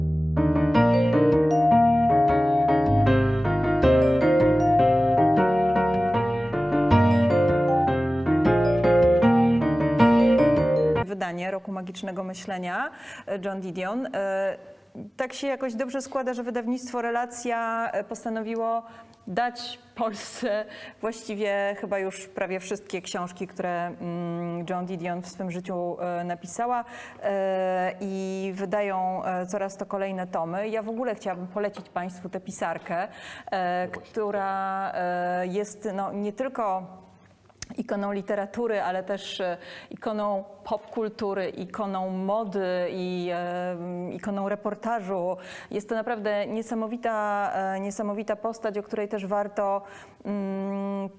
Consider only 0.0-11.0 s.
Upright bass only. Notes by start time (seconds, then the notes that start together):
Already playing: D#2
0.74 A#1
1.32 D#2
2.28 D#2
2.86 G#1
3.82 D#2
4.40 A1
5.36 D2
5.94 G1
6.90 G2
7.48 F2
8.45 A#1
9.02 D#2
9.98 A#1
10.56 D#2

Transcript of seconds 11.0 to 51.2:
wydanie Roku Magicznego Myślenia, e, John Didion. E, Tak się jakoś dobrze składa, że wydawnictwo Relacja e, postanowiło dać Polsce właściwie chyba już prawie wszystkie książki, które mm, John Didion w swym życiu e, napisała e, i wydają coraz to kolejne tomy. Ja w ogóle chciałabym polecić Państwu tę pisarkę, e, która e, jest no, nie tylko ikoną literatury, ale też e, ikoną popkultury, ikoną mody i e, ikoną reportażu. Jest to naprawdę niesamowita, e, niesamowita postać, o której też warto mm,